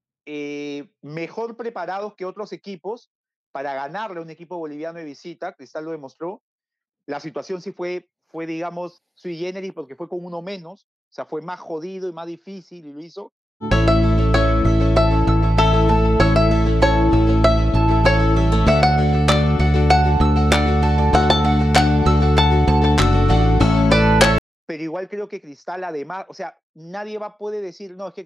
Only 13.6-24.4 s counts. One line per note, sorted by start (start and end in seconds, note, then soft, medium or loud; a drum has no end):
13.60 13.72 D2 medium
13.60 13.72 D3 soft
13.60 13.71 A4 medium
13.71 14.61 A1 medium
13.71 14.03 A2 medium
13.71 14.03 E3 medium
13.71 14.01 A3 medium
13.71 14.02 C#4 medium
13.71 14.03 E4 medium
13.71 14.03 A4 medium
13.71 13.88 C#5 medium
13.71 14.64 E5 medium
13.88 14.34 E5 medium
14.02 14.18 A3 soft
14.02 14.18 C#4 soft
14.02 14.18 E4 medium
14.02 14.17 A4 soft
14.18 14.34 A3 soft
14.18 14.34 C#4 soft
14.18 14.34 E4 soft
14.18 14.34 A4 soft
14.34 14.65 A2 medium
14.34 14.65 E3 medium
14.34 14.64 A3 medium
14.34 14.65 C#4 medium
14.34 14.66 E4 medium
14.34 14.66 A4 medium
14.34 14.96 C#5 medium
14.34 15.26 E6 medium
14.65 15.23 A1 medium
14.65 14.81 A3 soft
14.65 14.80 C#4 soft
14.65 14.79 E4 medium
14.65 14.79 A4 soft
14.65 15.57 E5 medium
14.80 15.11 A3 soft
14.80 15.11 C#4 soft
14.80 15.10 E4 soft
14.80 15.09 A4 soft
14.96 16.16 E2 medium
14.96 15.60 E5 medium
14.96 15.88 A5 medium
15.10 15.43 A3 soft
15.10 15.42 C#4 soft
15.10 15.41 E4 soft
15.10 15.41 A4 soft
15.27 16.16 A1 medium
15.27 16.19 E6 medium
15.42 15.56 A3 soft
15.42 15.57 C#4 soft
15.42 15.57 E4 soft
15.42 15.57 A4 soft
15.57 15.73 A2 medium
15.57 15.73 E3 medium
15.57 15.73 A3 medium
15.57 15.73 C#4 medium
15.57 15.73 E4 medium
15.57 16.22 A4 medium
15.57 15.72 A4 medium
15.57 16.50 E5 medium
15.73 15.87 A3 soft
15.73 15.88 C#4 soft
15.73 15.89 E4 soft
15.73 15.89 A4 medium
15.88 16.19 A3 soft
15.88 16.20 C#4 soft
15.88 16.19 E4 medium
15.88 16.20 A4 soft
15.88 16.81 A5 medium
16.19 17.08 A1 medium
16.19 16.51 A2 medium
16.19 16.51 E3 medium
16.19 16.48 A3 medium
16.19 16.50 C#4 medium
16.19 16.50 E4 medium
16.19 16.50 A4 medium
16.19 16.34 C#5 medium
16.19 17.12 E6 medium
16.36 16.79 E5 medium
16.50 16.66 A3 medium
16.50 16.65 C#4 medium
16.50 16.65 E4 medium
16.50 16.64 A4 medium
16.50 17.43 E5 medium
16.65 16.80 A3 soft
16.65 16.81 C#4 soft
16.65 16.81 E4 soft
16.65 16.81 A4 soft
16.81 17.12 A2 medium
16.81 17.12 E3 medium
16.81 17.10 A3 medium
16.81 17.11 C#4 medium
16.81 17.11 E4 medium
16.81 17.12 A4 medium
16.81 17.44 C#5 medium
16.81 17.73 A5 medium
17.11 17.70 A1 medium
17.11 17.27 A3 soft
17.11 17.27 C#4 soft
17.11 17.27 E4 medium
17.11 17.26 A4 medium
17.11 18.04 E6 medium
17.27 17.58 A3 soft
17.27 17.57 C#4 soft
17.27 17.57 E4 soft
17.27 17.56 A4 medium
17.43 18.63 E2 medium
17.43 18.35 E5 medium
17.43 18.06 E5 medium
17.57 17.89 A3 soft
17.57 17.88 C#4 soft
17.57 17.87 E4 soft
17.57 17.87 A4 soft
17.74 18.63 A1 medium
17.74 18.67 A5 medium
17.88 18.04 A3 soft
17.88 18.03 C#4 soft
17.88 18.04 E4 soft
17.88 18.04 A4 soft
18.04 18.20 A2 medium
18.04 18.20 E3 medium
18.04 18.20 A3 medium
18.04 18.19 C#4 medium
18.04 18.19 E4 medium
18.04 18.18 A4 medium
18.04 18.68 C#5 medium
18.04 18.67 E6 medium
18.19 18.33 A3 soft
18.19 18.34 C#4 soft
18.19 18.35 E4 medium
18.19 18.35 A4 medium
18.34 18.52 G3 medium
18.34 18.65 A3 medium
18.34 18.67 C#4 medium
18.34 18.67 E4 medium
18.34 18.66 A4 medium
18.34 18.67 E5 medium
18.52 18.67 A3 soft
18.66 19.56 D2 loud
18.66 18.97 D3 medium
18.66 18.96 A3 medium
18.66 18.96 D4 medium
18.66 18.97 F#4 medium
18.66 18.98 A4 medium
18.66 18.83 E5 medium
18.66 19.58 F#5 medium
18.83 19.31 F#5 medium
18.97 19.13 A3 medium
18.97 19.13 D4 medium
18.97 19.13 F#4 medium
18.97 19.11 A4 medium
19.13 19.28 D4 soft
19.13 19.28 F#4 medium
19.13 19.28 A4 medium
19.28 19.59 D3 medium
19.28 19.57 A3 medium
19.28 19.59 D4 medium
19.28 19.59 F#4 medium
19.28 19.60 A4 medium
19.28 19.93 D5 medium
19.28 20.20 E6 medium
19.28 clap medium
19.58 20.17 D2 medium
19.58 19.75 A3 medium
19.58 19.74 D4 medium
19.58 19.73 F#4 medium
19.58 19.73 A4 medium
19.58 20.51 F#5 medium
19.74 20.05 D4 soft
19.74 20.04 F#4 soft
19.74 20.03 A4 medium
19.90 20.54 F#5 loud
19.90 20.81 A5 medium
20.04 20.37 D4 soft
20.04 20.36 F#4 soft
20.04 20.35 A4 soft
20.20 21.09 D2 loud
20.20 21.12 E6 medium
20.36 20.50 D4 soft
20.36 20.51 F#4 soft
20.36 20.51 A4 medium
20.51 20.67 D3 medium
20.51 20.67 A3 medium
20.51 20.67 D4 medium
20.51 20.66 F#4 medium
20.51 20.65 A4 medium
20.51 21.16 D5 loud
20.51 21.43 F#5 medium
20.51 clap loud
20.66 20.81 D4 medium
20.66 20.81 F#4 medium
20.66 20.82 A4 medium
20.82 20.98 A3 medium
20.82 20.98 D4 medium
20.82 20.98 F#4 medium
20.82 20.97 A4 medium
20.82 21.74 A5 medium
20.98 21.12 D4 soft
20.98 21.13 F#4 soft
20.98 21.13 A4 soft
21.13 22.02 D2 loud
21.13 21.44 D3 medium
21.13 21.42 A3 medium
21.13 21.43 D4 medium
21.13 21.43 F#4 medium
21.13 21.44 A4 medium
21.13 21.30 F#5 loud
21.13 22.05 E6 medium
21.30 21.75 A5 loud
21.44 21.60 A3 medium
21.44 21.60 D4 medium
21.44 21.59 F#4 medium
21.44 21.58 A4 medium
21.44 22.35 F#5 medium
21.59 21.75 D4 soft
21.59 21.75 F#4 soft
21.59 21.75 A4 soft
21.75 22.06 D3 medium
21.75 22.04 A3 medium
21.75 22.05 D4 medium
21.75 22.06 F#4 medium
21.75 22.06 A4 medium
21.75 22.37 F#5 loud
21.75 22.66 A5 medium
21.75 clap medium
22.05 22.64 D2 medium
22.05 22.21 A3 medium
22.05 22.21 D4 medium
22.05 22.21 F#4 medium
22.05 22.19 A4 medium
22.05 22.98 E6 medium
22.20 22.51 D4 soft
22.20 22.50 F#4 medium
22.20 22.49 A4 medium
22.37 23.29 F#5 medium
22.37 22.95 A5 loud
22.50 22.82 D4 soft
22.50 22.82 F#4 medium
22.50 22.80 A4 soft
22.67 22.95 D2 loud
22.67 23.60 A5 medium
22.82 22.98 D4 soft
22.82 22.98 F#4 medium
22.82 22.98 A4 medium
22.98 23.26 F#1 medium
22.98 23.14 D3 medium
22.98 23.14 A3 medium
22.98 23.14 D4 loud
22.98 23.13 F#4 medium
22.98 23.12 A4 medium
22.98 23.60 E6 loud
22.98 clap medium
23.13 23.28 D4 medium
23.13 23.29 F#4 medium
23.13 23.29 A4 medium
23.28 23.57 A1 loud
23.28 23.59 A3 medium
23.28 23.60 D4 medium
23.28 23.60 F#4 medium
23.28 23.60 A4 medium
23.28 23.60 F#5 medium
23.60 24.38 A1 loud
23.60 23.91 A2 medium
23.60 23.91 E3 medium
23.60 23.89 A3 medium
23.60 23.91 C#4 loud
23.60 23.91 E4 loud
23.60 23.91 A4 loud
23.60 24.38 E6 medium
23.90 24.21 A3 medium
23.90 24.21 E4 medium
23.90 24.22 A4 medium
23.90 24.19 B4 medium
23.90 24.21 D5 medium
23.90 24.38 A5 medium
24.21 24.38 A2 medium
24.21 24.38 E3 medium
24.21 24.38 A3 medium
24.21 24.38 C#4 medium
24.21 24.38 E4 medium
24.21 24.38 A4 medium
24.21 24.38 A4 loud
24.21 24.38 C#5 loud
24.21 24.38 E5 medium
24.21 clap loud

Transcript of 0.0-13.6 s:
eh, mejor preparados que otros equipos para ganarle a un equipo boliviano de visita. Cristal lo demostró. La situación sí fue, fue digamos, sui generis porque fue con uno menos. O sea, fue más jodido y más difícil y lo hizo.